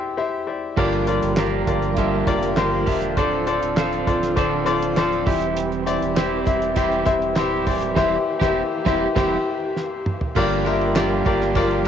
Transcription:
Already playing: E2 E3 E4 G4 C5 D5 E5 G5
0.17 E4 G4 C5 E5
0.47 E4 G4 C5 D5 E5
0.76 G1 G2 D3 F3 G3 A#3 D4 F4 G4 A#4 D5, kick, crash
0.92 closed hi-hat
1.07 F4 G4 A#4 D5, closed hi-hat
1.23 G1, closed hi-hat
1.36 F3 A#3 D4 F4 G4 A#4 D5, snare, clap
1.67 G1 F4 G4 A#4 D5, kick, closed hi-hat
1.82 closed hi-hat
1.97 G2 D3 F3 A#3 D4 F4 G4 A#4 E5, kick, closed hi-hat
2.27 F1 F4 G4 A#4 D5, kick, closed hi-hat
2.43 closed hi-hat
2.56 G1 F3 A#3 D4 F4 G4 A#4 C5, snare, clap
2.86 E1 F3 A#3 D4 F4 G4 A#4 E5, kick, open hi-hat
3.02 closed hi-hat
3.17 D1 D3 F3 C4 D4 F4 A4 C5 D5, kick, closed hi-hat
3.46 C4 D4 F4 A4 C5 D5, closed hi-hat
3.62 D1, closed hi-hat
3.76 F3 C4 D4 F4 A4 C5 F5, snare, clap
3.92 closed hi-hat
4.07 D1 F4 A4 C5 D5, kick, closed hi-hat
4.23 snare, closed hi-hat
4.36 D1 D3 F3 C4 D4 F4 A4 C5 D5, kick, closed hi-hat
4.66 F4 A4 C5 D5, closed hi-hat
4.82 closed hi-hat
4.96 F3 C4 D4 F4 A4 C5 D5, snare, clap
5.12 closed hi-hat
5.26 E1 E3 G3 C4 E4 G4 C5 E5, kick, open hi-hat
5.42 closed hi-hat
5.56 closed hi-hat
5.72 closed hi-hat
5.86 E4 G4 C5 D5, closed hi-hat, tambourine
6.02 E1, closed hi-hat
6.15 G3 C4 E4 G4 C5 E5, snare, clap, tambourine
6.46 E1 E4 G4 C5 E5, kick, closed hi-hat, tambourine
6.62 closed hi-hat
6.76 E3 G3 C4 E4 G4 C5 E5, kick, closed hi-hat, tambourine
6.92 closed hi-hat
7.05 E1 E4 G4 C5 E5, kick, closed hi-hat, tambourine
7.22 closed hi-hat
7.35 D1 G3 C4 E4 G4 C5 E5, snare, clap, tambourine
7.66 D1 E3 A#3 E4 G4 C5 D5, kick, open hi-hat, tambourine
7.82 closed hi-hat
7.95 E1 E3 G3 C4 E4 G4 C5 E5, kick, snare, crash
8.40 E1 C4 E4 G4 C5 E5, kick, snare
8.85 E1 G3 C4 E4 G4 C5 E5, kick, snare
9.15 E1 E3 G3 C4 E4 G4 C5 E5, kick, snare, crash
9.76 snare
10.06 mid tom
10.21 floor tom
10.35 G1 G2 D3 F3 G3 A#3 D4 F4 G4 A#4 D5, kick, crash, tambourine
10.65 F3 A#3 D4 F4 G4 A#4 E5, ride, tambourine
10.81 ride
10.95 G2 D3 F3 A#3 D4 F4 G4 A#4 D5, snare, clap, ride, tambourine
11.25 G1 F3 A#3 D4 F4 G4 A#4 D5, kick, ride, tambourine
11.41 snare, ride
11.55 F3 A#3 D4 F4 G4 A#4 D5, kick, ride, tambourine
11.71 ride
11.85 G4

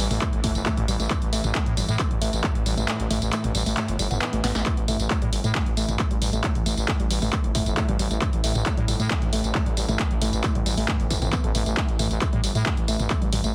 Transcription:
Already playing: A2 E3
0.11 A1 A3, mid tom, open hi-hat, tambourine
0.22 A3, kick, clap, closed hi-hat, tambourine
0.33 G1, closed hi-hat
0.44 G1 A3, kick, mid tom, open hi-hat, tambourine
0.55 G1, closed hi-hat, tambourine
0.66 A3, kick, clap, closed hi-hat, tambourine
0.77 A1, closed hi-hat, mid tom
0.88 A1 G3, open hi-hat, tambourine
1.00 A1 A3, closed hi-hat, tambourine
1.10 A3, kick, clap, closed hi-hat, mid tom
1.22 A1, closed hi-hat
1.33 A1 A3, open hi-hat, tambourine
1.44 A1, closed hi-hat, mid tom, tambourine
1.55 A3, kick, clap, closed hi-hat, tambourine
1.66 A2, closed hi-hat
1.77 G1 G3, mid tom, open hi-hat, tambourine
1.89 A2 A3, closed hi-hat, tambourine
1.99 A3, kick, clap, closed hi-hat
2.11 A1, closed hi-hat, mid tom
2.22 A1 A3, open hi-hat, tambourine
2.33 A1, closed hi-hat, tambourine
2.44 A3, kick, clap, closed hi-hat, mid tom
2.55 A1, closed hi-hat
2.66 A1 G3, open hi-hat, tambourine
2.77 A1 A3, closed hi-hat, mid tom, tambourine
2.88 A3, clap, closed hi-hat, tambourine
3.00 A1, closed hi-hat
3.10 A1 A3, mid tom, open hi-hat, tambourine
3.22 A1, closed hi-hat, tambourine
3.33 A3, clap, closed hi-hat, tambourine
3.44 A1, closed hi-hat, mid tom
3.55 A1 G3, open hi-hat, tambourine
3.66 A1 A3, open hi-hat, tambourine
3.77 A3, clap, closed hi-hat, mid tom, tambourine
3.88 G1, closed hi-hat
3.99 G1 G3, open hi-hat, tambourine
4.11 G1 B3, closed hi-hat, mid tom, tambourine
4.22 B3, clap, closed hi-hat, tambourine
4.33 A1 A3, closed hi-hat
4.44 A1 B3, snare, mid tom, open hi-hat, tambourine
4.55 A1 A3, snare, closed hi-hat, tambourine
4.66 A2 E3 A3, kick, clap, closed hi-hat, tambourine
4.77 A1, closed hi-hat
4.88 A1 A3, mid tom, open hi-hat, tambourine
5.00 A1, closed hi-hat, tambourine
5.10 A3, kick, clap, closed hi-hat
5.22 A2 G3, closed hi-hat, mid tom
5.33 G1 G3, open hi-hat, tambourine
5.44 A2 A3, closed hi-hat, tambourine
5.55 A3, kick, clap, closed hi-hat, mid tom
5.66 A1, closed hi-hat
5.77 A1 A3, open hi-hat, tambourine
5.89 A1, closed hi-hat, mid tom, tambourine
5.99 A3, kick, clap, closed hi-hat, tambourine
6.11 A1 G3, closed hi-hat
6.22 A1 G3, mid tom, open hi-hat, tambourine
6.33 A1 A3, closed hi-hat, tambourine
6.44 A3, kick, clap, closed hi-hat, tambourine
6.55 A1, closed hi-hat, mid tom
6.66 A1 A3, open hi-hat, tambourine
6.77 A1, closed hi-hat, tambourine
6.88 A3, kick, clap, closed hi-hat, mid tom, tambourine
7.00 A1 G3, closed hi-hat
7.11 A1 G3, open hi-hat, tambourine
7.22 A1 A3, mid tom, open hi-hat, tambourine
7.33 A3, kick, clap, closed hi-hat, tambourine
7.44 G1, closed hi-hat
7.55 G1 A3, kick, mid tom, open hi-hat, tambourine
7.66 G1, closed hi-hat, tambourine
7.77 A3, kick, clap, closed hi-hat, tambourine
7.89 A1 G3, closed hi-hat, mid tom
7.99 A1 G3, open hi-hat, tambourine
8.11 A1 A3, closed hi-hat, tambourine
8.22 A3, kick, clap, closed hi-hat, mid tom, tambourine
8.33 A1, closed hi-hat
8.44 A1 A3, open hi-hat, tambourine
8.55 A1, closed hi-hat, mid tom, tambourine
8.66 A3, kick, clap, closed hi-hat
8.77 A2 G3, closed hi-hat
8.88 G1 G3, mid tom, open hi-hat, tambourine
9.00 A2 A3, closed hi-hat, tambourine
9.11 A3, kick, clap, closed hi-hat, tambourine
9.22 A1, closed hi-hat, mid tom
9.33 A1 A3, open hi-hat, tambourine
9.44 A1, closed hi-hat, tambourine
9.55 A3, kick, clap, closed hi-hat, mid tom, tambourine
9.66 A1 G3, closed hi-hat
9.77 A1 G3, open hi-hat, tambourine
9.89 A1 A3, closed hi-hat, mid tom, tambourine
9.99 A3, kick, clap, closed hi-hat, tambourine
10.11 A1, closed hi-hat
10.22 A1 A3, mid tom, open hi-hat, tambourine
10.33 A1, closed hi-hat, tambourine
10.44 A3, kick, clap, closed hi-hat, tambourine
10.55 A1 G3, closed hi-hat, mid tom
10.66 A1 G3, open hi-hat, tambourine
10.77 A1 A3, open hi-hat, tambourine
10.88 kick, clap, closed hi-hat, mid tom, tambourine
11.00 G1, closed hi-hat
11.10 G1, kick, open hi-hat, tambourine
11.22 G1 C4, closed hi-hat, mid tom, tambourine
11.33 B3, kick, clap, closed hi-hat, tambourine
11.44 A1 A4, closed hi-hat
11.55 A1 A3, mid tom, open hi-hat, tambourine
11.66 A1 A3, closed hi-hat, tambourine
11.77 A3, kick, clap, closed hi-hat
11.89 A1, closed hi-hat
11.99 A1 A3, mid tom, open hi-hat, tambourine
12.11 A1, closed hi-hat, tambourine
12.21 A3, kick, clap, closed hi-hat, tambourine
12.33 A2 G3, closed hi-hat, mid tom
12.44 G1 G3, open hi-hat, tambourine
12.55 A2 A3, closed hi-hat, tambourine
12.66 A3, kick, clap, closed hi-hat, mid tom, tambourine
12.77 A1, closed hi-hat
12.88 A1 A3, open hi-hat, tambourine
12.99 A1, closed hi-hat, mid tom, tambourine
13.10 A3, kick, clap, closed hi-hat, tambourine
13.22 A1 G3, closed hi-hat
13.33 A1 G3, mid tom, open hi-hat, tambourine
13.44 A1 A3, closed hi-hat, tambourine

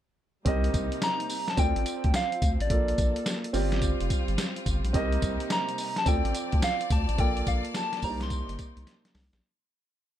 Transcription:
0.45 C2 C3 G3 A#3 C4 D#4 G4 A#4 D#5, kick, closed hi-hat
0.64 closed hi-hat
0.74 C2, kick, closed hi-hat, tambourine
0.92 closed hi-hat
1.02 A#5, snare, closed hi-hat, tambourine
1.20 closed hi-hat
1.30 open hi-hat, tambourine
1.48 A5, snare, closed hi-hat
1.57 D2 F3 C4 F4 A4 D5 G5, kick, closed hi-hat, tambourine
1.76 A1, closed hi-hat
1.86 closed hi-hat, tambourine
2.04 D2, kick, closed hi-hat
2.14 F5, snare, closed hi-hat, tambourine
2.32 closed hi-hat
2.42 D2, kick, closed hi-hat, tambourine
2.60 A1 D5, closed hi-hat
2.70 A#1 A#3 F4 A4 D5, kick, closed hi-hat
2.88 closed hi-hat
2.98 A#1, kick, closed hi-hat, tambourine
3.16 closed hi-hat
3.26 snare, closed hi-hat, tambourine
3.44 closed hi-hat
3.53 G1 G3 C4 F4 G4 D5, open hi-hat, tambourine
3.72 snare, closed hi-hat
3.82 kick, closed hi-hat, tambourine
4.00 F1, closed hi-hat
4.10 kick, closed hi-hat, tambourine
4.28 G1, closed hi-hat
4.38 snare, closed hi-hat, tambourine
4.56 closed hi-hat
4.66 G1, kick, closed hi-hat, tambourine
4.84 A#1, closed hi-hat
4.93 C2 C3 A#3 C4 D#4 G4 A#4 D#5, kick, closed hi-hat
5.12 closed hi-hat
5.22 C2, kick, closed hi-hat, tambourine
5.40 closed hi-hat
5.50 A#5, snare, closed hi-hat, tambourine
5.69 closed hi-hat
5.78 open hi-hat, tambourine
5.96 A5, snare, closed hi-hat
6.05 D2 F3 C4 F4 A4 D5 G5, kick, closed hi-hat, tambourine
6.25 A1, closed hi-hat
6.35 closed hi-hat, tambourine
6.52 D2, kick, closed hi-hat
6.62 F5, snare, closed hi-hat, tambourine
6.81 closed hi-hat
6.90 D2 A5, kick, closed hi-hat, tambourine
7.09 A1, closed hi-hat
7.18 A#1 A#3 F4 A4 D5 G5, kick, closed hi-hat
7.37 closed hi-hat
7.47 A#1 F5, kick, closed hi-hat, tambourine
7.65 closed hi-hat
7.74 A5, snare, closed hi-hat, tambourine
7.93 snare, closed hi-hat
8.02 C2 C3 G3 A#3 D4 D#4 G4 C5 A#5, kick, open hi-hat, tambourine
8.09 D#4
8.21 C6, snare, closed hi-hat
8.30 kick, closed hi-hat, tambourine
8.49 G1, closed hi-hat
8.59 kick, closed hi-hat, tambourine
8.77 C2, closed hi-hat
8.87 snare, closed hi-hat
9.05 snare, closed hi-hat
9.15 C2, snare, open hi-hat
9.33 A#1, snare, closed hi-hat

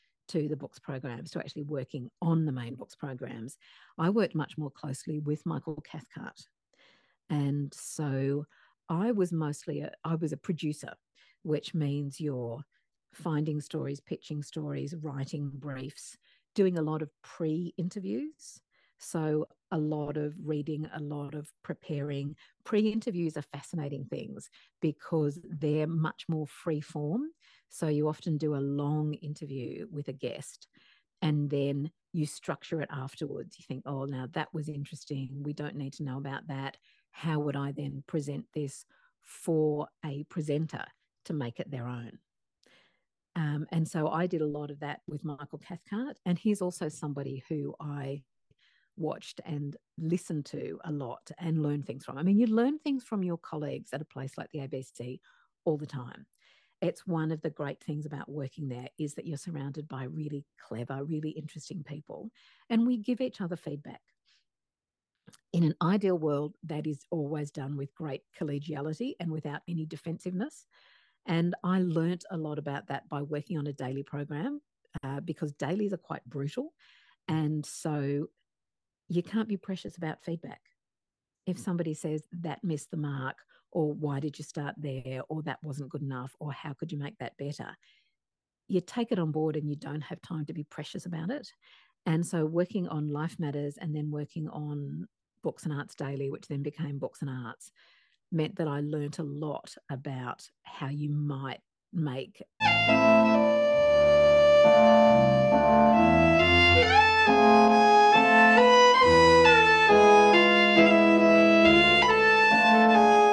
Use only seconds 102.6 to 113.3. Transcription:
Already playing: A1
102.67 F5
102.87 A3 C4 E4 E5
103.25 E5
103.34 D5
103.75 D2
104.64 A3 D4 F4
105.07 C2
105.51 D2 A3 D4 F4
105.95 E2 E4 E5
106.39 F2 F4 F5
106.75 B4
106.82 A4 A5
107.26 A3 C4 F4 G#4 G#5
107.70 G#4 G#5
108.12 A3 C4 F4 A4 A5
108.57 B4 B5
108.94 C5 C6
109.01 E2 B4 B5
109.44 A4 A5
109.88 G#3 B3 E4 G#4 G#5
110.33 F4 F5
110.76 G#3 B3 E4 E5
110.86 E4 F5
110.90 E5
111.19 E4 E5
111.63 D2 F4 F5
112.02 B5
112.08 A4 A5
112.51 A3 D4 F4
112.73 A4
112.88 A5
112.94 G#4 G#5

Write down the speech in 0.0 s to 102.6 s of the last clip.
to the books programs to actually working on the main books programs, I worked much more closely with Michael Cathcart. And so I was mostly a, I was a producer, which means you're finding stories, pitching stories, writing briefs, doing a lot of pre-interviews. So a lot of reading, a lot of preparing. Pre-interviews are fascinating things because they're much more free form. So you often do a long interview with a guest and then you structure it afterwards. You think, oh, now that was interesting. We don't need to know about that how would I then present this for a presenter to make it their own? Um, and so I did a lot of that with Michael Cathcart. And he's also somebody who I watched and listened to a lot and learned things from. I mean, you learn things from your colleagues at a place like the ABC all the time. It's one of the great things about working there is that you're surrounded by really clever, really interesting people, and we give each other feedback in an ideal world, that is always done with great collegiality and without any defensiveness. And I learnt a lot about that by working on a daily program uh, because dailies are quite brutal. And so you can't be precious about feedback. If somebody says that missed the mark, or why did you start there, or that wasn't good enough, or how could you make that better, you take it on board and you don't have time to be precious about it. And so, working on Life Matters and then working on Books and Arts Daily, which then became Books and Arts, meant that I learnt a lot about how you might make